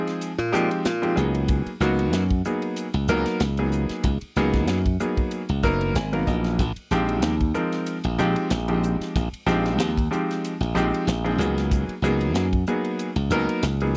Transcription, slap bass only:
0.38 0.51 A#2 medium
0.53 0.69 A#2 medium
0.85 1.14 A#2 medium
1.17 1.62 C#2 medium
1.66 muted slap bass stroke soft
1.80 2.13 C#2 medium
2.13 2.41 F#2 medium
2.94 3.07 C#2 medium
3.08 3.24 C#2 medium
3.40 3.85 C#2 medium
3.90 muted slap bass stroke soft
4.04 4.20 C#2 medium
4.22 muted slap bass stroke soft
4.36 4.67 C#2 medium
4.67 4.96 F#2 medium
5.49 5.62 C#2 medium
5.64 5.92 F#1 medium
5.95 6.24 G#1 medium
6.27 6.56 A#1 medium
6.59 6.75 A#1 medium
6.76 muted slap bass stroke soft
6.91 7.23 A#1 medium
7.23 7.52 D#2 medium
8.04 8.17 A#1 medium
8.19 8.35 A#1 medium
8.51 8.96 A#1 medium
9.16 9.31 A#1 medium
9.46 9.78 A#1 medium
9.78 10.07 D#2 medium
10.61 10.73 A#1 medium
10.75 10.91 A#1 medium
11.07 11.36 A#1 loud
11.38 11.84 C#2 loud
11.88 muted slap bass stroke soft
12.02 12.34 C#2 medium
12.34 12.63 F#2 medium
13.16 13.29 C#2 loud
13.30 13.46 C#2 medium
13.63 13.96 C#2 medium

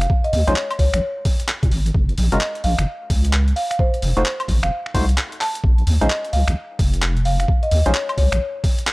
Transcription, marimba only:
0.01 0.07 F5 medium
0.24 0.30 D#5 medium
0.33 0.42 D#5 medium
0.47 0.58 C#5 medium
0.79 0.89 C#5 medium
0.94 0.99 C#5 medium
2.32 2.62 D#5 medium
2.64 2.79 F5 medium
3.56 3.65 F5 medium
3.71 3.76 F5 medium
3.79 3.95 C5 medium
4.17 4.27 C5 loud
4.63 4.73 F5 medium
5.41 5.70 A5 medium
6.01 6.31 D#5 loud
6.33 6.48 F5 medium
7.25 7.35 F5 medium
7.40 7.45 F5 medium
7.63 7.68 D#5 medium
7.71 7.81 D#5 medium
7.86 7.96 C#5 loud
8.18 8.27 C#5 medium

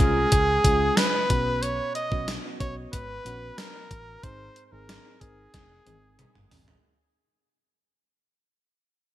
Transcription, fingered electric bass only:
0.00 0.24 C2 medium
0.32 0.57 C#2 loud
0.64 0.89 C#2 medium
1.30 1.79 B1 loud
2.12 2.36 B1 loud
2.60 2.85 B1 medium
2.93 3.18 G#1 loud
3.25 3.50 A#1 loud
3.91 4.15 A1 medium
4.23 4.48 G#1 loud
4.72 4.97 G#1 loud
5.21 5.46 G#1 medium
5.54 5.78 F1 loud
5.87 6.23 G#1 medium
6.36 6.48 G#1 medium
6.52 6.76 A1 medium

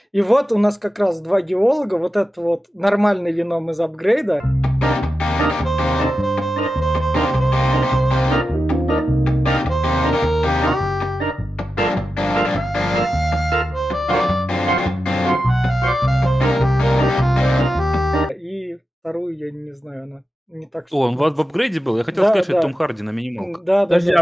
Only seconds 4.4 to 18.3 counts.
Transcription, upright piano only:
8.28 8.33 A4 medium
8.33 8.50 F4 medium
8.33 8.51 A#4 medium
8.53 8.70 D#4 medium
8.53 8.71 G4 medium
8.71 8.88 C4 medium
8.71 8.89 F4 medium
8.91 9.53 A#3 medium
8.91 9.56 D#4 medium

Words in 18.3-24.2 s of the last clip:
и вторую я не знаю, она не так О, он в, в апгрейде был? Я хотел Да, сказать, что да. это Том Харди на минималках. Да, да, Подожди, да.